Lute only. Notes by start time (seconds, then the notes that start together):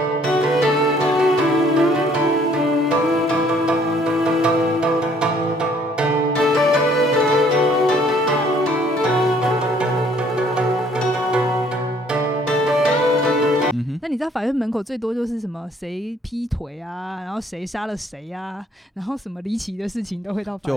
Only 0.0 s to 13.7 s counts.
Already playing: D3 A3
0.24 D3 A3
0.43 D3 A3
0.62 D3 A3
1.00 D3 A3
1.19 D3 A3
1.38 D3 A3
1.76 D3 A3
1.95 D3 A3
2.14 D3 A3
2.53 D3 A3
2.91 A2 E3
3.30 A2 E3
3.49 A2 E3
3.68 A2 E3
4.06 A2 E3
4.26 A2 E3
4.44 A2 E3
4.82 A2 E3
5.02 A2 E3
5.21 A2 E3
5.60 A2 E3
5.98 D3 A3
6.36 D3 A3
6.55 D3 A3
6.73 D3 A3
7.12 D3 A3
7.31 D3 A3
7.51 D3 A3
7.89 D3 A3
8.08 D3 A3
8.27 D3 A3
8.66 D3 A3
9.04 B2 F#3
9.42 B2 F#3
9.61 B2 F#3
9.80 B2 F#3
10.18 B2 F#3
10.37 B2 F#3
10.56 B2 F#3
10.95 B2 F#3
11.14 B2 F#3
11.33 B2 F#3
11.71 B2 F#3
12.09 D3 A3
12.47 D3 A3
12.66 D3 A3
12.85 D3 A3
13.23 D3 A3
13.42 D3 A3
13.61 D3 A3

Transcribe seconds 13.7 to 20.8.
那你知道法院门口最多就是什么？谁劈腿啊？然后谁杀了谁呀、啊？然后什么离奇的事情都会到法院。